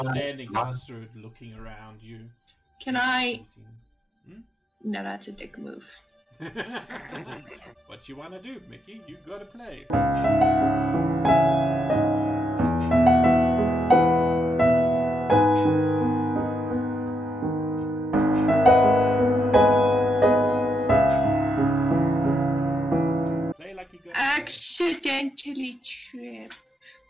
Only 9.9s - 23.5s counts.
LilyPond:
<<
  \new Staff \with { instrumentName = "Upright piano" } { \time 4/4 \key gis \minor \tempo 4 = 88 << { r8 e''16 fis''4~ fis''16 gis''4 dis''4 | r8 e''16 fis''16 e''4 fis''4 e''4 | gis''2.~ gis''8 r8 | r8 e''16 fis''4~ fis''16 gis''4 dis''4 |
e''2.~ e''8 r8 | } \\ { r2 e''2 | r2 b'2 | b'2.~ b'8 r8 | r8. <b' dis''>4~ <b' dis''>16 <b' dis''>4 <gis' b'>4 |
gis'2.~ gis'8 r8 | } >> }
  \new Staff \with { instrumentName = "Upright piano" } { \clef bass \time 4/4 \key gis \minor cis,8 gis,8 cis8 e8 cis4 gis,4 | e,8 b,8 e8 gis8 e4 b,4 | gis,8 dis8 b8 dis'8 b4 dis4 | <gis,, gis,>8 dis8 gis8 b8 gis4 b4 |
cis,8 gis,8 cis8 e8 cis4 e4 | }
>>